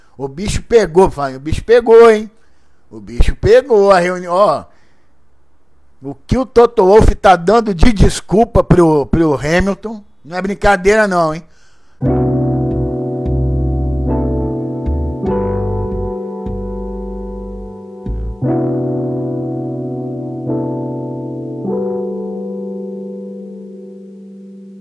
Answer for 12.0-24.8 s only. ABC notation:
X:1
M:4/4
L:1/16
Q:"Swing 16ths" 1/4=75
K:Clyd
V:1 name="Synth keys"
[C,B,DEF]8- [C,B,DEF]2 [C,B,DEA]6 | [G,FAB]16 | [C,B,DEF]8- [C,B,DEF]2 [C,B,DEA]6 | [G,FAB]16 |]
V:2 name="Upright bass" clef=bass
C,,3 B,,, z2 C,,6 z2 D,, z | G,,,3 F,,, z2 G,,,6 z2 A,,, z | z16 | z16 |]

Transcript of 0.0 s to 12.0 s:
O bicho pegou, o bicho pegou, hein? O bicho pegou a reunião. Ó, o que o Toto Wolff tá dando de desculpa pro, pro Hamilton não é brincadeira, não, hein?